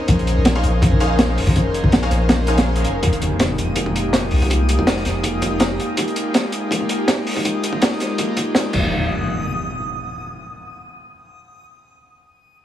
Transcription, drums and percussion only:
0.08 kick loud
0.08 closed hi-hat medium
0.19 closed hi-hat soft
0.27 closed hi-hat medium
0.45 snare loud
0.45 closed hi-hat medium
0.63 closed hi-hat medium
0.82 kick loud
0.82 closed hi-hat medium
0.92 kick medium
1.00 closed hi-hat medium
1.19 snare loud
1.19 closed hi-hat medium
1.38 open hi-hat medium
1.47 kick loud
1.56 kick loud
1.56 closed hi-hat medium
1.74 closed hi-hat medium
1.84 kick medium
1.92 snare loud
1.92 closed hi-hat medium
2.02 snare soft
2.10 snare soft
2.10 closed hi-hat medium
2.29 snare loud
2.29 closed hi-hat medium
2.47 closed hi-hat medium
2.58 snare medium
2.58 closed hi-hat medium
2.76 closed hi-hat medium
2.84 closed hi-hat medium
3.03 kick loud
3.03 closed hi-hat medium
3.13 closed hi-hat soft
3.22 closed hi-hat medium
3.39 snare loud
3.39 closed hi-hat medium
3.58 closed hi-hat medium
3.76 kick loud
3.76 closed hi-hat medium
3.86 kick loud
3.96 closed hi-hat medium
4.13 snare loud
4.13 closed hi-hat medium
4.31 open hi-hat medium
4.42 kick loud
4.50 kick loud
4.50 closed hi-hat medium
4.69 closed hi-hat medium
4.79 kick medium
4.87 snare loud
4.87 closed hi-hat medium
4.97 snare soft
5.05 snare soft
5.05 closed hi-hat medium
5.24 kick loud
5.24 closed hi-hat medium
5.42 kick loud
5.42 closed hi-hat medium
5.60 snare loud
5.60 closed hi-hat medium
5.80 closed hi-hat medium
5.97 kick loud
5.97 closed hi-hat loud
6.08 closed hi-hat soft
6.16 closed hi-hat medium
6.34 snare loud
6.34 closed hi-hat medium
6.52 closed hi-hat medium
6.71 kick loud
6.71 closed hi-hat medium
6.80 kick loud
6.89 closed hi-hat medium
7.08 snare loud
7.08 closed hi-hat medium
7.27 open hi-hat medium
7.37 kick loud
7.45 kick loud
7.45 closed hi-hat medium
7.63 closed hi-hat medium
7.73 kick loud
7.82 snare loud
7.82 closed hi-hat medium
7.91 snare soft
8.00 snare soft
8.00 closed hi-hat medium
8.18 kick loud
8.18 closed hi-hat medium
8.37 kick medium
8.37 closed hi-hat medium
8.55 snare loud
8.55 closed hi-hat medium
8.73 kick loud
8.73 crash medium

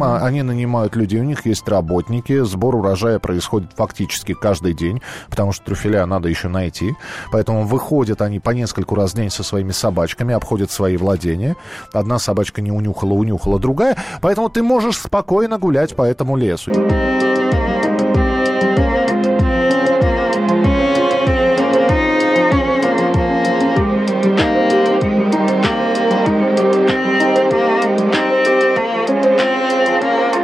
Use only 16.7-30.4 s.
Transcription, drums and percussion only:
16.74 closed hi-hat soft
16.89 kick loud
16.89 closed hi-hat soft
17.20 closed hi-hat medium
17.35 closed hi-hat soft
17.51 kick loud
17.51 closed hi-hat soft
17.83 closed hi-hat medium
17.99 closed hi-hat soft
18.14 kick loud
18.14 closed hi-hat soft
18.45 closed hi-hat medium
18.61 closed hi-hat soft
18.77 kick loud
18.77 closed hi-hat soft
19.08 closed hi-hat medium
19.24 closed hi-hat soft
19.39 kick medium
19.39 closed hi-hat soft
19.71 closed hi-hat medium
19.87 closed hi-hat soft
20.02 kick loud
20.02 closed hi-hat soft
20.33 closed hi-hat medium
20.49 closed hi-hat soft
20.64 kick loud
20.64 closed hi-hat soft
20.95 closed hi-hat medium
21.11 closed hi-hat soft
21.27 kick loud
21.27 closed hi-hat soft
21.58 closed hi-hat medium
21.73 closed hi-hat soft
21.89 kick loud
21.89 closed hi-hat soft
22.20 closed hi-hat medium
22.36 closed hi-hat soft
22.52 kick medium
22.52 closed hi-hat soft
22.82 closed hi-hat medium
22.98 closed hi-hat soft
23.14 kick loud
23.14 closed hi-hat soft
23.45 closed hi-hat medium
23.61 closed hi-hat soft
23.76 kick loud
23.76 closed hi-hat soft
24.08 closed hi-hat medium
24.23 closed hi-hat soft
24.39 kick loud
24.39 clap medium
24.39 closed hi-hat soft
24.70 closed hi-hat medium
24.86 closed hi-hat soft
25.01 kick loud
25.01 closed hi-hat soft
25.32 closed hi-hat medium
25.48 closed hi-hat soft
25.64 kick loud
25.64 clap medium
25.64 closed hi-hat soft
25.95 closed hi-hat medium
26.11 closed hi-hat soft
26.26 kick loud
26.26 closed hi-hat soft
26.57 closed hi-hat medium
26.73 closed hi-hat soft
26.88 kick loud
26.88 clap medium
26.88 closed hi-hat soft
27.20 closed hi-hat medium
27.36 closed hi-hat soft
27.51 kick loud
27.51 closed hi-hat soft
27.82 closed hi-hat medium
27.98 closed hi-hat soft
28.14 kick loud
28.14 clap medium
28.14 closed hi-hat soft
28.45 closed hi-hat medium
28.61 closed hi-hat soft
28.76 kick medium
28.76 closed hi-hat soft
29.07 closed hi-hat medium
29.23 closed hi-hat soft
29.39 kick loud
29.39 clap medium
29.39 closed hi-hat soft
29.70 closed hi-hat medium
29.86 closed hi-hat soft
30.01 kick loud
30.01 closed hi-hat soft
30.33 closed hi-hat medium

